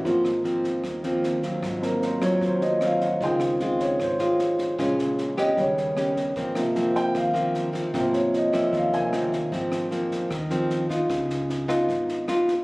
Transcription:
<<
  \new Staff \with { instrumentName = "Grand piano" } { \time 4/4 \key aes \major \tempo 4 = 152 f'8 r2. r8 | r8 bes'8 c''8 des''8 c''8 ees''8 f''8 ges''8 | g''8 r4 des''8 c''4 r4 | r4. ees''8 des''4 r4 |
r4. g''8 f''4 r4 | c''8 des''8 ees''8 fes''8 f''8 aes''8 r4 | r1 | r1 | }
  \new Staff \with { instrumentName = "Grand piano" } { \clef bass \time 4/4 \key aes \major <f bes c'>4. r4 <f bes c'>8 r4 | r8 <ges bes c'>4. r8 <f ges bes c'>8 r4 | <ees f c'>1 | <des aes>2 <des g b>4. r8 |
r8 <c f bes>4. r2 | <c f bes>8 r2 <c f bes>8 r4 | r1 | r1 | }
  \new Staff \with { instrumentName = "Nylon-string guitar" } { \time 4/4 \key aes \major << { <f bes c'>8 r8 <f bes c'>4 r8 <f bes c'>4 <ges c' f'>8~ | <ges c' f'>4. <ges c' f'>4. <ges c' f'>8 r8 | <aes c' f'>4 <aes c' f'>4. <aes c' f'>4. | <aes des' f'>4. <ces' des' g'>4. <b des' g'>4 |
<f bes c'>8 r8 <f bes c'>4. <f bes c'>4 <f bes c'>8 | <f bes c'>4. <f bes c'>4. <f bes c'>8 r8 | <f bes c'>4 <f bes c'>4 r8 <f bes c'>4 <ces' ees' f'>8~ | <ces' ees' f'>4. <ces' ees' f'>4. <ces' ees' f'>8 r8 | } \\ { aes,2 ees2 | aes,2 ees2 | des2 aes,2 | bes,2 ees2 |
aes,2 ees2 | aes,2 ees2 | aes,2 ees2 | des2 aes,2 | } >> }
  \new Staff \with { instrumentName = "Upright bass" } { \clef bass \time 4/4 \key aes \major aes,,2 ees,2 | aes,,2 ees,2 | des,2 aes,,2 | bes,,2 ees,2 |
aes,,2 ees,2 | aes,,2 ees,2 | aes,,2 ees,2 | des,2 aes,,2 | }
  \new DrumStaff \with { instrumentName = "Drums" } \drummode { \time 4/4 <bd sn>8 <ss sn>8 sn8 <bd sn>8 <bd ss sn>8 sn8 sn8 <bd sn>8 | <bd ss sn>8 sn8 sn8 <bd ss sn>8 <bd sn>8 sn8 <ss sn>8 <bd sn>8 | <bd sn>8 <ss sn>8 sn8 <bd sn>8 <bd ss sn>8 sn8 sn8 <bd sn>8 | <bd ss sn>8 sn8 sn8 <bd ss sn>8 <bd sn>8 sn8 <ss sn>8 <bd sn>8 |
<bd sn>8 <ss sn>8 sn8 <bd sn>8 <bd ss sn>8 sn8 sn8 <bd sn>8 | <bd ss sn>8 sn8 sn8 <bd ss sn>8 <bd sn>8 sn8 <ss sn>8 <bd sn>8 | <bd sn>8 <ss sn>8 sn8 <bd sn>8 <bd ss sn>8 sn8 sn8 <bd sn>8 | <bd ss sn>8 sn8 sn8 <bd ss sn>8 <bd sn>8 sn8 <ss sn>8 <bd sn>8 | }
>>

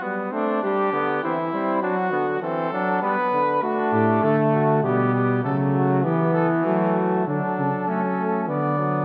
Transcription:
<<
  \new Staff \with { instrumentName = "Cornet" } { \time 3/4 \key d \mixolydian \tempo 4 = 99 r8 d'8 g'4 e'4 | fis'4 a'4 b'4 | fis'8 g'8 a'8 fis'8 g'8 g'8 | a'8 fis'8 g'8 a'8 fis'4 |
a'2 d''4 | }
  \new Staff \with { instrumentName = "Trumpet" } { \time 3/4 \key d \mixolydian b8 c'8 d'8 b8 c'8 c'8 | d'8 b8 c'8 d'8 b8 r8 | d'4 a4 b4 | a4 b4 a4 |
d'4 cis'4 b4 | }
  \new Staff \with { instrumentName = "Trombone" } { \clef bass \time 3/4 \key d \mixolydian g8 a8 g8 d8 e8 g8 | fis8 d8 e8 fis8 g8 d8 | a2 g4 | fis4 e2 |
fis4 a8 a8 b8 fis8 | }
  \new Staff \with { instrumentName = "Bass trombone" } { \clef bass \time 3/4 \key d \mixolydian r2. | r2. | r8 a,8 d4 b,4 | cis4 e4 fis4 |
d8 cis8 fis4 d4 | }
>>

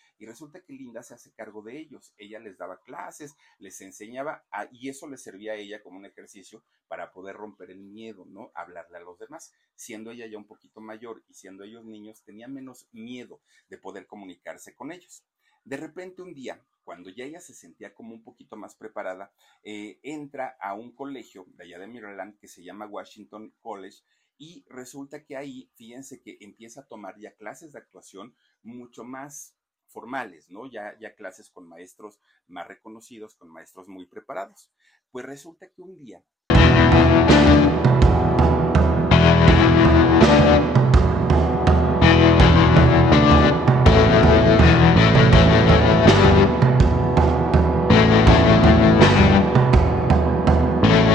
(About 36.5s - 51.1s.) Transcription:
<<
  \new Staff \with { instrumentName = "Overdriven electric guitar" } { \clef bass \time 4/4 \key a \major \tempo 4 = 82 <e, e>4 <d d'>8 r2 <e, e>8 | <e, e>4 <d d'>8 r2 <e, e>8 | <e, e>4 <d d'>8 r8 <a, a>4 <e, e>8 <a, a>8 | <a, a>4 <g, g>8 r2 <a, a>8 |
<a, a>4 <g, g>8 r2 <a, a>8 | }
  \new Staff \with { instrumentName = "Harmonium" } { \clef bass \time 4/4 \key a \major <e, b,>1~ | <e, b,>1~ | <e, b,>1 | <e, b,>1~ |
<e, b,>1 | }
  \new Staff \with { instrumentName = "Picked electric bass" } { \clef bass \time 4/4 \key a \major e,,4 d,8 r2 e,,8 | e,,4 d,8 r2 e,,8 | e,,4 d,8 r8 a,,4 e,,8 a,,8 | a,,4 g,,8 r2 a,,8 |
a,,4 g,,8 r2 a,,8 | }
  \new DrumStaff \with { instrumentName = "Drums" } \drummode { \time 4/4 <bd tomfh>8 tomfh8 sn16 tomfh8 toml16 <bd tomfh>8 tomfh8 tomfh4 | <bd tomfh>8 tomfh8 sn16 tomfh8 toml16 <bd tomfh>8 tomfh8 tomfh4 | <bd tomfh>8 <tomfh toml>8 r16 tomfh8 toml16 <bd tomfh>8 tomfh8 tomfh8. toml16 | <bd tomfh>8 tomfh8 sn16 tomfh8 toml16 <bd tomfh>8 tomfh8 tomfh4 |
<bd tomfh>8 tomfh8 sn16 tomfh8 toml16 <bd tomfh>8 tomfh8 tomfh4 | }
>>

